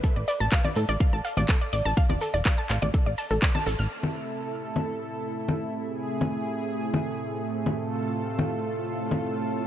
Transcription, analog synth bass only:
\new Staff \with { instrumentName = "Analog synth bass" } { \clef bass \time 4/4 \key a \minor \tempo 4 = 124 r16 a,,16 r16 a,,16 r8 a,16 a,,16 r16 a,,16 r16 a,,16 r8 a,,16 a,,16 | r16 e,,16 r16 e,,16 r8 a,,16 a,,16 r16 a,,16 r16 a,,16 r8 a,,16 a,,16 | r1 | r1 |
r1 | }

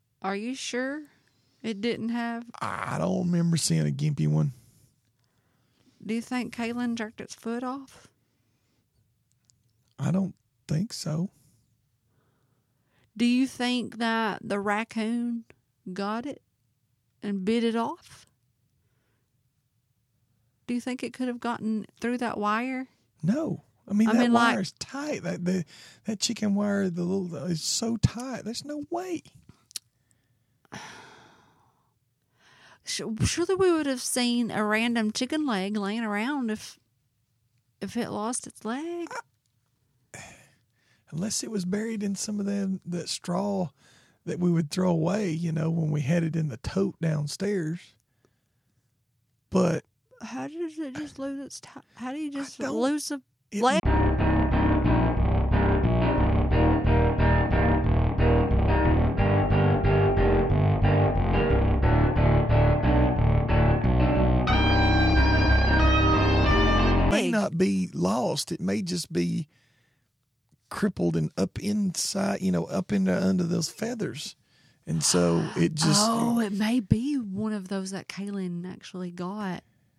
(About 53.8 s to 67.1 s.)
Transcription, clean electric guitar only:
\new Staff \with { instrumentName = "Clean electric guitar" } { \clef bass \time 4/4 \key c \minor \tempo 4 = 90 <g, c g ees'>16 r16 <g, c g ees'>16 r16 <g, c g ees'>16 r16 <g, c g ees'>16 r8. <g, c g ees'>16 r8 <g, c g ees'>16 r8 | <ees g bes ees'>16 r16 <ees g bes ees'>16 r16 <ees g bes ees'>16 r16 <ees g bes ees'>16 r8. <ees g bes ees'>16 r8 <ees g bes ees'>16 r8 | <g bes d' g'>16 r16 <g bes d' g'>16 r16 <g bes d' g'>16 r16 <g bes d' g'>16 r8. <g bes d' g'>16 r8 <g bes d' g'>16 r8 | <d fis a d'>16 r16 <d fis a d'>16 r16 <d fis a d'>16 r16 <d fis a d'>16 r8. <d fis a d'>16 r8 <d fis a d'>16 r8 |
<c, g, c g ees'>16 <c g ees'>8. <c, g, c g ees'>16 <c g ees'>8 <c g ees'>8 <c g ees'>16 <g, c g ees'>8 <c, g, c g ees'>16 <c g ees'>16 <g, c g ees'>16 <c g ees'>16 | }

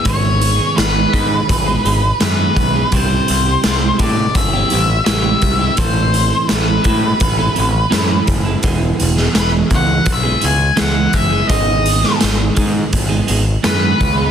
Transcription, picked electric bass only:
\new Staff \with { instrumentName = "Picked electric bass" } { \clef bass \time 4/4 \key gis \phrygian \tempo 4 = 84 gis,,4 gis,,8 gis,8 gis,,8 gis,,8 fis,8 b,,8 | c,8 c,8 c,8 a,8 g,,8 a,,8 a,,8 c,8 | a,,4 a,,8 a,8 a,,8 a,,8 fis,8 fis,,8 | e,,8 e,,8 e,,8 cis,8 b,,8 cis,8 cis,8 fis,,8 |
gis,,4 gis,,8 gis,8 gis,,8 gis,,8 fis,8 cis,8 | }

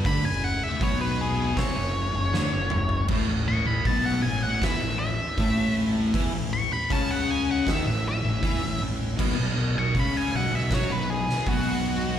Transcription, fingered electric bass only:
\new Staff \with { instrumentName = "Fingered electric bass" } { \clef bass \time 4/4 \key a \lydian \tempo 4 = 79 d,16 fis,,8 r16 b,,4 bis,,16 fis,,8 fis,,16 d,16 fis,,16 fis,,8 | a,,16 a,,16 a,,16 a,,16 b,,8 a,,16 a,,16 e,16 a,,8 r16 a,,4 | e,16 a,,8 r16 cis,4 dis,16 a,,8 a,,16 e,16 a,,16 a,,8 | b,,16 b,,16 b,,16 b,,16 cis,8 b,,16 b,,16 fis,16 b,,8 r16 b,,4 | }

